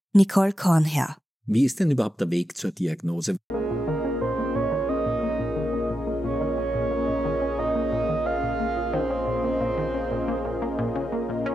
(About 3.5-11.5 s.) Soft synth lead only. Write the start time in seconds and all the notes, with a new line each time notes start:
3.54 G#4
3.88 A#4
4.21 C5
4.55 C#5
4.89 D#5
6.24 C#5
7.59 D#5
8.26 F5
8.93 C5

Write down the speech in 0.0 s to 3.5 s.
Nicole Kornherr. Wie ist denn überhaupt der Weg zur Diagnose?